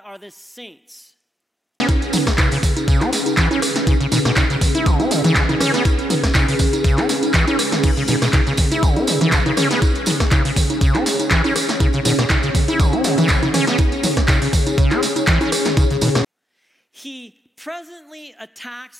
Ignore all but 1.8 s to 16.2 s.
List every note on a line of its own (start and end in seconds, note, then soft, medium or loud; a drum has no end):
1.80 16.25 C#4 medium
1.80 16.25 G#4 medium
1.80 9.02 B4 medium
1.89 kick loud
1.89 closed hi-hat medium
1.89 tambourine soft
1.89 high conga medium
2.02 closed hi-hat soft
2.02 tambourine soft
2.13 2.18 F#3 medium
2.13 open hi-hat loud
2.13 mid tom medium
2.13 tambourine medium
2.13 high conga soft
2.27 kick medium
2.27 cross-stick medium
2.27 snare medium
2.27 closed hi-hat medium
2.27 tambourine soft
2.38 2.49 C#3 medium
2.38 kick loud
2.38 clap loud
2.38 closed hi-hat medium
2.38 tambourine medium
2.38 high conga medium
2.51 2.58 C#3 medium
2.51 open hi-hat medium
2.51 tambourine soft
2.63 kick medium
2.63 open hi-hat loud
2.63 mid tom medium
2.63 tambourine medium
2.77 closed hi-hat soft
2.77 tambourine soft
2.77 high conga soft
2.88 3.03 C#3 medium
2.88 kick loud
2.88 closed hi-hat medium
2.88 tambourine medium
3.01 3.11 C#4 medium
3.01 clap soft
3.01 closed hi-hat soft
3.01 tambourine soft
3.01 high conga medium
3.13 snare medium
3.13 open hi-hat loud
3.13 tambourine medium
3.26 closed hi-hat medium
3.26 tambourine soft
3.26 high conga soft
3.37 3.49 E3 loud
3.37 kick loud
3.37 clap loud
3.37 closed hi-hat medium
3.37 tambourine soft
3.51 3.60 C#4 medium
3.51 closed hi-hat soft
3.51 tambourine soft
3.51 high conga medium
3.62 cross-stick medium
3.62 open hi-hat loud
3.62 tambourine medium
3.76 snare medium
3.76 closed hi-hat medium
3.76 tambourine soft
3.87 3.94 C#3 medium
3.87 kick loud
3.87 closed hi-hat medium
3.87 tambourine soft
3.87 high conga medium
4.00 4.07 C#3 medium
4.00 closed hi-hat soft
4.00 tambourine soft
4.12 4.19 B2 medium
4.12 open hi-hat loud
4.12 mid tom medium
4.12 tambourine medium
4.12 high conga soft
4.25 4.32 B2 medium
4.25 cross-stick medium
4.25 snare medium
4.25 closed hi-hat medium
4.25 tambourine soft
4.36 4.44 C#3 medium
4.36 kick loud
4.36 clap loud
4.36 closed hi-hat medium
4.36 tambourine medium
4.36 high conga medium
4.50 4.56 C#3 medium
4.50 closed hi-hat soft
4.50 tambourine soft
4.61 kick medium
4.61 open hi-hat loud
4.61 mid tom medium
4.61 tambourine medium
4.75 4.88 E4 medium
4.75 closed hi-hat medium
4.75 tambourine soft
4.75 high conga soft
4.86 5.01 C#3 medium
4.86 kick loud
4.86 closed hi-hat medium
4.86 tambourine soft
5.00 5.12 C#4 loud
5.00 closed hi-hat soft
5.00 tambourine soft
5.00 high conga medium
5.11 5.22 C#3 loud
5.11 snare medium
5.11 open hi-hat loud
5.11 tambourine medium
5.24 5.37 E3 loud
5.24 closed hi-hat medium
5.24 mid tom medium
5.24 tambourine soft
5.24 high conga soft
5.36 5.43 C#3 medium
5.36 kick loud
5.36 clap loud
5.36 closed hi-hat medium
5.36 tambourine soft
5.49 5.55 C#3 medium
5.49 closed hi-hat soft
5.49 tambourine soft
5.49 high conga medium
5.60 5.72 C#4 loud
5.60 cross-stick medium
5.60 open hi-hat loud
5.60 mid tom medium
5.60 tambourine medium
5.74 5.83 B3 medium
5.74 snare medium
5.74 closed hi-hat medium
5.74 tambourine soft
5.85 kick loud
5.85 closed hi-hat medium
5.85 tambourine medium
5.85 high conga medium
5.98 closed hi-hat soft
5.98 tambourine soft
6.10 6.15 F#3 medium
6.10 open hi-hat loud
6.10 mid tom medium
6.10 tambourine medium
6.10 high conga soft
6.24 kick medium
6.24 cross-stick medium
6.24 snare medium
6.24 closed hi-hat medium
6.24 tambourine soft
6.35 6.46 C#3 medium
6.35 kick loud
6.35 clap loud
6.35 closed hi-hat medium
6.35 tambourine soft
6.35 high conga medium
6.48 6.55 C#3 medium
6.48 open hi-hat medium
6.48 tambourine soft
6.59 kick medium
6.59 open hi-hat loud
6.59 mid tom medium
6.59 tambourine medium
6.73 closed hi-hat medium
6.73 tambourine soft
6.73 high conga soft
6.84 6.99 C#3 medium
6.84 kick loud
6.84 closed hi-hat medium
6.84 tambourine medium
6.98 7.07 C#4 medium
6.98 clap soft
6.98 closed hi-hat soft
6.98 tambourine soft
6.98 high conga medium
7.09 snare medium
7.09 open hi-hat loud
7.09 tambourine medium
7.23 closed hi-hat medium
7.23 tambourine soft
7.23 high conga soft
7.34 7.45 E3 loud
7.34 kick loud
7.34 clap loud
7.34 closed hi-hat medium
7.34 tambourine medium
7.47 7.57 C#4 medium
7.47 closed hi-hat soft
7.47 tambourine soft
7.47 high conga medium
7.59 cross-stick medium
7.59 open hi-hat loud
7.59 tambourine medium
7.72 snare medium
7.72 closed hi-hat medium
7.72 mid tom medium
7.72 tambourine soft
7.83 7.91 C#3 medium
7.83 kick loud
7.83 closed hi-hat medium
7.83 crash medium
7.83 tambourine medium
7.83 high conga medium
7.97 8.03 C#3 medium
7.97 closed hi-hat soft
7.97 tambourine soft
8.08 8.16 B2 medium
8.08 open hi-hat loud
8.08 mid tom medium
8.08 tambourine medium
8.08 high conga soft
8.22 8.28 B2 medium
8.22 cross-stick medium
8.22 snare medium
8.22 closed hi-hat medium
8.22 tambourine soft
8.33 8.41 C#3 medium
8.33 kick loud
8.33 clap loud
8.33 closed hi-hat medium
8.33 tambourine medium
8.33 high conga medium
8.47 8.53 C#3 medium
8.47 closed hi-hat soft
8.47 tambourine soft
8.57 kick medium
8.57 open hi-hat loud
8.57 mid tom medium
8.57 tambourine loud
8.72 8.84 E4 medium
8.72 closed hi-hat medium
8.72 tambourine soft
8.72 high conga soft
8.83 8.98 C#3 medium
8.83 kick loud
8.83 closed hi-hat medium
8.83 tambourine medium
8.96 9.09 C#4 loud
8.96 16.25 C#5 medium
8.96 closed hi-hat soft
8.96 tambourine soft
8.96 high conga medium
9.07 9.19 C#3 loud
9.07 snare medium
9.07 open hi-hat loud
9.07 tambourine medium
9.21 9.34 E3 loud
9.21 closed hi-hat medium
9.21 mid tom medium
9.21 tambourine soft
9.21 high conga soft
9.32 9.40 C#3 medium
9.32 kick loud
9.32 clap loud
9.32 closed hi-hat medium
9.32 tambourine medium
9.46 9.52 C#3 medium
9.46 closed hi-hat soft
9.46 tambourine soft
9.46 high conga medium
9.57 9.68 C#4 loud
9.57 cross-stick medium
9.57 open hi-hat loud
9.57 mid tom loud
9.57 tambourine medium
9.71 9.80 B3 medium
9.71 snare medium
9.71 closed hi-hat medium
9.71 tambourine soft
9.82 kick loud
9.82 closed hi-hat medium
9.82 tambourine soft
9.82 high conga medium
9.95 closed hi-hat soft
9.95 tambourine soft
10.06 10.11 F#3 medium
10.06 open hi-hat loud
10.06 mid tom loud
10.06 tambourine loud
10.06 high conga soft
10.20 kick medium
10.20 cross-stick medium
10.20 snare medium
10.20 closed hi-hat medium
10.20 tambourine soft
10.31 10.43 C#3 medium
10.31 kick loud
10.31 clap loud
10.31 closed hi-hat medium
10.31 tambourine medium
10.31 high conga medium
10.45 10.51 C#3 medium
10.45 open hi-hat medium
10.45 tambourine soft
10.56 kick medium
10.56 open hi-hat loud
10.56 mid tom medium
10.56 tambourine medium
10.70 closed hi-hat medium
10.70 tambourine soft
10.70 high conga soft
10.81 10.96 C#3 medium
10.81 kick loud
10.81 closed hi-hat medium
10.81 tambourine medium
10.94 11.04 C#4 medium
10.94 clap soft
10.94 closed hi-hat soft
10.94 tambourine soft
10.94 high conga medium
11.06 snare medium
11.06 open hi-hat loud
11.06 tambourine medium
11.20 closed hi-hat medium
11.20 tambourine soft
11.20 high conga soft
11.31 11.42 E3 loud
11.31 kick loud
11.31 clap loud
11.31 closed hi-hat medium
11.31 tambourine medium
11.44 11.54 C#4 medium
11.44 closed hi-hat soft
11.44 tambourine soft
11.44 high conga medium
11.56 cross-stick medium
11.56 open hi-hat loud
11.56 tambourine loud
11.69 snare medium
11.69 closed hi-hat medium
11.69 tambourine soft
11.80 11.88 C#3 medium
11.80 kick loud
11.80 closed hi-hat medium
11.80 tambourine soft
11.80 high conga medium
11.93 12.00 C#3 medium
11.93 closed hi-hat soft
11.93 tambourine soft
12.05 12.13 B2 medium
12.05 open hi-hat loud
12.05 mid tom loud
12.05 tambourine loud
12.05 high conga soft
12.19 12.25 B2 medium
12.19 cross-stick medium
12.19 snare medium
12.19 closed hi-hat medium
12.19 tambourine soft
12.30 12.37 C#3 medium
12.30 kick loud
12.30 clap loud
12.30 closed hi-hat soft
12.30 tambourine medium
12.30 high conga medium
12.43 12.50 C#3 medium
12.43 closed hi-hat soft
12.43 tambourine soft
12.55 kick medium
12.55 open hi-hat loud
12.55 mid tom loud
12.55 tambourine loud
12.68 12.81 E4 medium
12.68 closed hi-hat medium
12.68 tambourine soft
12.68 high conga soft
12.80 12.95 C#3 medium
12.80 kick loud
12.80 closed hi-hat medium
12.80 tambourine medium
12.93 13.06 C#4 loud
12.93 closed hi-hat soft
12.93 tambourine soft
12.93 high conga medium
13.04 13.15 C#3 loud
13.04 snare medium
13.04 open hi-hat loud
13.04 tambourine medium
13.18 13.31 E3 loud
13.18 closed hi-hat medium
13.18 mid tom loud
13.18 tambourine soft
13.18 high conga soft
13.28 13.37 C#3 medium
13.28 kick loud
13.28 clap loud
13.28 closed hi-hat soft
13.28 tambourine medium
13.43 13.49 C#3 medium
13.43 closed hi-hat soft
13.43 tambourine soft
13.43 high conga medium
13.54 13.65 C#4 loud
13.54 cross-stick medium
13.54 open hi-hat loud
13.54 mid tom loud
13.54 tambourine medium
13.67 13.77 B3 medium
13.67 snare medium
13.67 closed hi-hat medium
13.67 tambourine soft
13.78 kick loud
13.78 closed hi-hat medium
13.78 tambourine medium
13.78 high conga medium
13.92 closed hi-hat soft
13.92 tambourine soft
14.03 14.08 F#3 medium
14.03 open hi-hat loud
14.03 mid tom loud
14.03 tambourine medium
14.03 high conga soft
14.17 kick medium
14.17 cross-stick medium
14.17 snare medium
14.17 closed hi-hat medium
14.17 tambourine soft
14.28 14.39 C#3 medium
14.28 kick loud
14.28 clap loud
14.28 closed hi-hat soft
14.28 tambourine soft
14.28 high conga medium
14.42 14.48 C#3 medium
14.42 open hi-hat medium
14.42 tambourine soft
14.53 kick medium
14.53 open hi-hat loud
14.53 mid tom loud
14.53 tambourine loud
14.67 closed hi-hat medium
14.67 tambourine soft
14.67 high conga soft
14.78 14.93 C#3 medium
14.78 kick loud
14.78 closed hi-hat medium
14.78 tambourine soft
14.91 15.01 C#4 medium
14.91 clap soft
14.91 closed hi-hat soft
14.91 tambourine soft
14.91 high conga medium
15.03 snare medium
15.03 open hi-hat loud
15.03 tambourine loud
15.16 closed hi-hat medium
15.16 tambourine soft
15.16 high conga soft
15.27 15.39 E3 loud
15.27 kick loud
15.27 clap loud
15.27 closed hi-hat medium
15.27 tambourine medium
15.41 15.50 C#4 medium
15.41 closed hi-hat soft
15.41 tambourine soft
15.41 high conga medium
15.52 cross-stick medium
15.52 open hi-hat loud
15.52 tambourine loud
15.65 snare medium
15.65 closed hi-hat medium
15.65 mid tom medium
15.65 tambourine soft
15.77 15.85 C#3 medium
15.77 kick loud
15.77 closed hi-hat soft
15.77 tambourine medium
15.77 high conga medium
15.90 15.97 C#3 medium
15.90 closed hi-hat soft
15.90 tambourine soft
16.01 16.09 B2 medium
16.01 open hi-hat loud
16.01 mid tom medium
16.01 tambourine medium
16.01 high conga soft
16.15 16.22 B2 medium
16.15 cross-stick medium
16.15 snare medium
16.15 closed hi-hat medium
16.15 tambourine soft